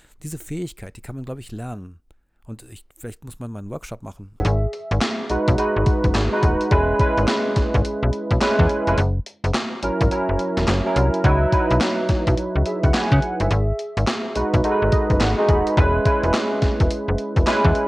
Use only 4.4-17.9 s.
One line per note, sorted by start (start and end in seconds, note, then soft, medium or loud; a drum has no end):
4.40 4.62 G#4 medium
4.40 4.62 E5 medium
4.45 4.67 G#1 loud
4.45 closed hi-hat medium
4.73 closed hi-hat medium
4.91 4.99 G#1 medium
4.91 closed hi-hat soft
5.01 snare loud
5.01 clap medium
5.01 closed hi-hat medium
5.29 5.37 B1 soft
5.29 5.57 G#3 medium
5.29 5.57 D#4 medium
5.29 5.57 F#4 medium
5.29 5.57 B4 medium
5.29 closed hi-hat medium
5.48 5.56 B1 medium
5.48 kick medium
5.48 closed hi-hat medium
5.58 6.27 G#3 medium
5.58 6.27 D#4 medium
5.58 6.27 F#4 medium
5.58 6.27 B4 medium
5.58 closed hi-hat medium
5.76 5.84 G#1 medium
5.86 kick medium
5.86 closed hi-hat medium
6.04 6.12 F#1 medium
6.04 kick medium
6.04 closed hi-hat soft
6.14 6.29 G#1 medium
6.14 snare loud
6.14 clap medium
6.14 closed hi-hat medium
6.32 6.69 G#3 medium
6.32 6.69 D#4 medium
6.32 6.70 F#4 medium
6.32 6.70 B4 medium
6.43 6.57 D#1 medium
6.43 kick medium
6.43 closed hi-hat medium
6.61 closed hi-hat soft
6.71 6.93 E1 loud
6.71 6.98 G#3 medium
6.71 6.98 C#4 medium
6.71 6.99 E4 medium
6.71 6.99 B4 medium
6.71 kick loud
6.71 closed hi-hat medium
6.99 8.08 G#3 medium
6.99 8.08 C#4 medium
6.99 8.08 E4 medium
6.99 8.08 B4 medium
6.99 kick medium
6.99 closed hi-hat medium
7.18 7.26 G#1 medium
7.18 closed hi-hat soft
7.28 snare loud
7.28 clap medium
7.28 closed hi-hat medium
7.56 7.64 G#1 soft
7.56 kick medium
7.56 snare medium
7.56 closed hi-hat medium
7.74 7.82 G#1 loud
7.74 kick medium
7.74 closed hi-hat medium
7.85 closed hi-hat medium
8.03 8.11 B1 medium
8.13 closed hi-hat medium
8.31 8.39 B1 medium
8.31 kick medium
8.31 closed hi-hat soft
8.41 8.84 G#3 loud
8.41 8.84 C#4 medium
8.41 8.84 E4 medium
8.41 8.85 B4 loud
8.41 snare medium
8.41 clap medium
8.41 closed hi-hat medium
8.59 8.67 E2 loud
8.59 kick medium
8.69 closed hi-hat medium
8.87 8.95 F1 medium
8.87 8.98 G#3 medium
8.87 8.98 C#4 medium
8.87 8.98 E4 medium
8.87 8.98 B4 medium
8.87 closed hi-hat soft
8.98 9.20 F#1 loud
8.98 closed hi-hat medium
9.26 closed hi-hat medium
9.44 9.52 F#1 medium
9.44 closed hi-hat soft
9.54 snare loud
9.54 clap medium
9.54 closed hi-hat medium
9.83 9.90 G#1 soft
9.83 10.10 F#3 medium
9.83 10.10 C#4 medium
9.83 10.10 E4 medium
9.83 10.10 A#4 medium
9.83 closed hi-hat medium
10.01 10.09 G#1 medium
10.01 kick medium
10.01 closed hi-hat medium
10.11 10.80 F#3 medium
10.11 10.80 C#4 medium
10.11 10.80 E4 medium
10.11 10.80 A#4 medium
10.11 closed hi-hat medium
10.29 10.37 F#1 medium
10.39 closed hi-hat medium
10.57 10.65 E1 medium
10.57 snare medium
10.57 closed hi-hat soft
10.67 10.81 F#1 medium
10.67 snare medium
10.67 clap medium
10.67 closed hi-hat medium
10.86 11.22 F#3 medium
10.86 11.22 C#4 medium
10.86 11.23 E4 medium
10.86 11.23 A#4 medium
10.96 11.10 C2 medium
10.96 closed hi-hat medium
11.14 closed hi-hat medium
11.24 11.46 C#2 loud
11.24 11.51 F#3 medium
11.24 11.51 D#4 medium
11.24 11.52 E4 medium
11.24 11.52 B4 loud
11.24 kick loud
11.24 closed hi-hat medium
11.53 12.60 F#3 medium
11.53 12.61 D#4 medium
11.53 12.61 E4 medium
11.53 12.61 B4 medium
11.53 kick medium
11.53 closed hi-hat medium
11.71 11.79 B1 loud
11.71 closed hi-hat soft
11.81 snare loud
11.81 clap medium
11.81 closed hi-hat medium
12.09 12.16 B1 soft
12.09 kick medium
12.09 snare medium
12.09 closed hi-hat medium
12.27 12.35 B1 medium
12.27 kick medium
12.27 closed hi-hat medium
12.38 closed hi-hat medium
12.56 12.63 C#2 medium
12.66 12.83 G#4 medium
12.66 12.83 E5 medium
12.66 closed hi-hat medium
12.84 12.92 C#2 medium
12.84 12.94 F#5 medium
12.84 kick medium
12.84 closed hi-hat soft
12.94 13.12 B4 medium
12.94 13.11 G#5 medium
12.94 snare loud
12.94 clap medium
12.94 closed hi-hat medium
13.12 13.20 C#3 loud
13.12 13.39 F#5 medium
13.12 kick medium
13.22 closed hi-hat medium
13.40 13.48 G1 medium
13.40 13.68 G#4 medium
13.40 13.67 E5 medium
13.40 closed hi-hat medium
13.51 13.73 G#1 loud
13.51 closed hi-hat medium
13.79 closed hi-hat medium
13.97 14.05 G#1 medium
13.97 closed hi-hat soft
14.07 snare loud
14.07 clap medium
14.07 closed hi-hat medium
14.36 14.43 B1 soft
14.36 14.62 G#3 medium
14.36 14.63 D#4 medium
14.36 14.63 F#4 medium
14.36 14.63 B4 medium
14.36 closed hi-hat medium
14.54 14.62 B1 medium
14.54 kick medium
14.54 closed hi-hat medium
14.64 15.33 G#3 medium
14.64 15.33 D#4 medium
14.64 15.33 F#4 medium
14.64 14.73 A4 medium
14.64 closed hi-hat medium
14.72 15.36 B4 medium
14.82 14.90 G#1 medium
14.92 15.19 D#5 medium
14.92 kick medium
14.92 closed hi-hat medium
15.10 15.18 F#1 medium
15.10 kick medium
15.10 closed hi-hat soft
15.20 15.34 G#1 medium
15.20 15.47 F#5 medium
15.20 snare medium
15.20 clap medium
15.20 closed hi-hat medium
15.38 15.75 G#3 medium
15.38 15.75 D#4 medium
15.38 15.75 F#4 medium
15.38 15.76 G#4 medium
15.48 15.62 D#1 medium
15.48 15.75 B5 medium
15.48 kick medium
15.48 closed hi-hat medium
15.67 closed hi-hat medium
15.77 15.99 E1 loud
15.77 16.04 G#3 medium
15.77 16.04 C#4 medium
15.77 16.04 E4 medium
15.77 16.04 B4 loud
15.77 kick loud
15.77 closed hi-hat medium
16.05 17.13 G#3 medium
16.05 17.13 C#4 medium
16.05 17.14 E4 medium
16.05 17.14 B4 medium
16.05 kick medium
16.05 closed hi-hat medium
16.23 16.31 E1 medium
16.23 closed hi-hat soft
16.34 snare loud
16.34 clap medium
16.34 closed hi-hat medium
16.62 16.69 E1 soft
16.62 kick medium
16.62 snare medium
16.62 closed hi-hat medium
16.80 16.88 E1 medium
16.80 kick medium
16.80 closed hi-hat medium
16.91 closed hi-hat medium
17.08 17.16 F#1 medium
17.18 closed hi-hat medium
17.36 17.44 E1 medium
17.36 kick medium
17.36 closed hi-hat soft
17.47 17.87 G#3 loud
17.47 17.87 C#4 medium
17.47 17.87 E4 medium
17.47 17.87 B4 loud
17.47 snare loud
17.47 clap medium
17.47 closed hi-hat medium
17.65 17.73 E2 loud
17.65 kick medium
17.75 closed hi-hat medium